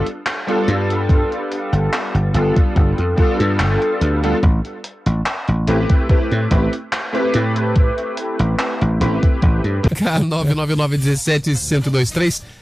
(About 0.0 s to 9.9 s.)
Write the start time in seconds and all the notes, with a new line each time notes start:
0.06 closed hi-hat
0.26 clap, closed hi-hat
0.47 G3 B3 D4 F4 A4, closed hi-hat
0.68 G2, closed hi-hat
0.90 closed hi-hat
1.09 kick, closed hi-hat
1.32 closed hi-hat
1.52 closed hi-hat
1.73 G1, closed hi-hat
1.93 clap, closed hi-hat
2.14 G1, closed hi-hat
2.34 G1 G3 B3 D4 F4 A4, closed hi-hat
2.56 kick, closed hi-hat
2.76 G1, kick, closed hi-hat
2.98 F2, closed hi-hat
3.16 G3 B3 D4 F4 A4, kick, closed hi-hat
3.40 G2, closed hi-hat
3.60 G1, clap, closed hi-hat
3.82 closed hi-hat
4.01 D2, closed hi-hat
4.23 G3 B3 D4 F4 A4, closed hi-hat
4.43 A1, kick, closed hi-hat
4.65 closed hi-hat
4.84 closed hi-hat
5.06 A1, closed hi-hat
5.26 clap, closed hi-hat
5.48 A1, closed hi-hat
5.68 A1 A3 C4 E4 G4 B4, closed hi-hat
5.90 kick, closed hi-hat
6.09 A3 C4 E4 G4 B4, muted slap bass stroke, kick, closed hi-hat
6.32 A2, closed hi-hat
6.50 A1 A3 C4 E4 G4 B4, kick, closed hi-hat
6.73 closed hi-hat
6.93 clap, closed hi-hat
7.13 A3 C4 E4 G4 B4, closed hi-hat
7.34 A2, closed hi-hat
7.56 closed hi-hat
7.76 kick, closed hi-hat
7.98 closed hi-hat
8.17 closed hi-hat
8.39 A1, closed hi-hat
8.59 clap, closed hi-hat
8.81 A1, closed hi-hat
9.00 A1 A3 C4 E4 G4 B4, closed hi-hat
9.23 kick, closed hi-hat
9.42 A1, kick, closed hi-hat
9.64 G2, closed hi-hat
9.83 A3 C4 E4, kick, closed hi-hat